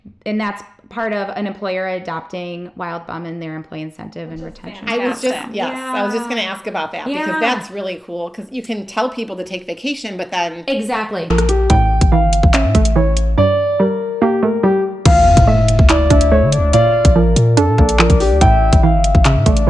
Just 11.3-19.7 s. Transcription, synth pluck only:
11.30 11.70 F3 medium
11.30 11.70 A#3 medium
11.30 11.70 D4 loud
11.70 12.75 A2 loud
12.12 12.94 E3 medium
12.54 13.38 C#4 loud
12.75 13.38 A3 medium
12.96 13.38 E3 medium
13.37 14.42 G2 medium
13.80 14.62 G3 medium
14.22 15.06 A#3 medium
14.43 15.06 A3 medium
14.63 15.05 G3 medium
15.06 16.10 E3 medium
15.47 16.30 A3 medium
15.90 16.73 E4 loud
16.10 16.73 D4 medium
16.32 16.73 A3 medium
16.73 17.78 A#2 medium
17.15 17.98 F3 medium
17.57 18.41 D4 loud
17.78 18.41 A#3 medium
17.99 18.41 F3 medium
18.41 19.46 A2 loud
18.83 19.66 E3 medium
19.25 19.70 C#3 loud
19.46 19.70 A3 medium

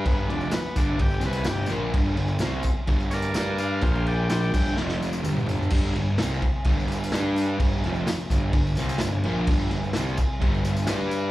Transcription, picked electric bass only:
0.06 0.27 G1 loud
0.33 0.53 F1 loud
0.56 muted picked electric bass stroke soft
0.76 0.98 G1 medium
1.01 1.22 G1 medium
1.24 1.46 C2 loud
1.48 1.69 G1 medium
1.72 1.93 A#1 loud
1.95 2.17 G1 loud
2.17 2.39 G1 medium
2.39 2.62 C2 medium
2.64 muted picked electric bass stroke soft
2.89 3.33 G1 loud
3.36 3.80 G2 loud
3.83 4.50 A#1 loud
4.54 4.76 G1 loud
4.79 5.22 F1 medium
5.26 5.69 G1 medium
5.72 5.94 G1 loud
5.95 6.17 G1 loud
6.18 6.41 C2 loud
6.43 muted picked electric bass stroke soft
6.66 7.10 G1 loud
7.13 7.57 G2 loud
7.60 7.82 G1 loud
7.86 8.07 F1 loud
8.08 muted picked electric bass stroke soft
8.31 8.53 G1 loud
8.54 8.76 G1 medium
8.78 9.00 C2 loud
9.01 9.23 G1 medium
9.25 9.47 A#1 loud
9.49 9.70 G1 loud
9.72 9.94 G1 medium
9.97 10.18 C2 loud
10.19 muted picked electric bass stroke soft
10.42 10.86 G1 medium
10.90 11.30 G2 loud

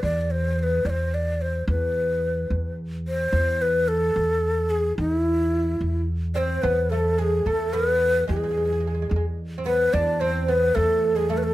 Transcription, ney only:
0.03 0.21 D5 medium
0.21 0.32 D5 medium
0.31 0.59 C5 medium
0.59 0.64 C5 medium
0.63 0.88 B4 medium
0.86 1.16 C5 medium
0.86 0.91 D5 medium
1.14 1.43 D5 medium
1.41 1.69 C5 medium
1.69 2.75 B4 medium
3.08 3.63 C5 medium
3.62 3.90 B4 medium
3.88 4.72 A4 medium
4.70 4.97 G#4 medium
4.98 5.15 D#4 medium
5.15 6.04 E4 medium
6.34 6.64 C5 medium
6.34 6.39 D5 medium
6.62 6.92 B4 medium
6.90 7.20 A4 medium
7.19 7.48 G#4 medium
7.46 7.75 A4 medium
7.74 8.29 B4 medium
8.30 9.35 G#4 medium
9.66 9.95 B4 medium
9.93 10.22 D5 medium
10.20 10.50 C5 medium
10.49 10.77 B4 medium
10.75 11.17 A4 medium
11.16 11.31 G#4 medium
11.30 11.39 A4 medium
11.38 11.45 B4 medium
11.43 11.53 A4 medium

